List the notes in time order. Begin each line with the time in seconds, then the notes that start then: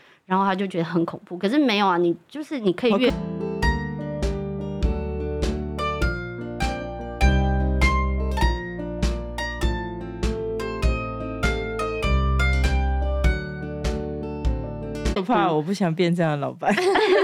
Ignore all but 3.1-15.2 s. Already playing: E2 E3 G3 A3 C4 E4 A4 A5
3.40 G4 A4
3.62 D2 D3 A#3 A#5, kick
3.99 D4
4.22 G3 G4, kick, snare
4.59 D4 A#4
4.81 D2 D3 F#3 A3 D4 F#4 A4, kick
5.19 A3 D4
5.41 F#3 A3 F#4, kick, snare
5.78 D4 A4 D5
6.01 A#1 A#2 F3 F5, kick
6.38 A#3 D4
6.60 A#3 C4 D5 G5, kick, snare
6.80 D4
6.99 A#3 D5
7.21 C2 C3 G3 D#4 G4 G5, kick
7.25 C5
7.59 C4 D#4
7.81 G3 G4 C6, kick, snare
8.18 D#4 A4
8.31 C5
8.37 A5
8.41 A#1 A#2 F3 A#5, kick
8.78 D4
9.02 A#3 F4 D5, kick, snare
9.38 D4 D5 A#5
9.61 A1 A2 F3 A5, kick
10.00 C4
10.23 A3 G4, kick, snare
10.60 G4 A4 C5
10.82 A1 A2 C4 D#5, kick
11.20 C4 D#4
11.43 A3 G4 A4 F5, kick, snare
11.62 A4
11.79 D#4 C5 D#5
12.03 C2 C3 G3 D5, kick
12.39 C4 F5
12.53 D4
12.64 G3 G4 G5, kick, snare
13.01 D4 D5
13.24 D2 D3 F#3 F#5, kick
13.61 A3 D4
13.84 A3 D4 F#4, kick, snare
14.21 A3 A4
14.44 A1 A2 C4 F#4, kick
14.63 D4
14.81 A3 C4
14.95 D4
15.05 F#3 A3, kick, snare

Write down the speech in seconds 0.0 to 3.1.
然后他就觉得很恐怖。可是没有啊，你就是你可以越。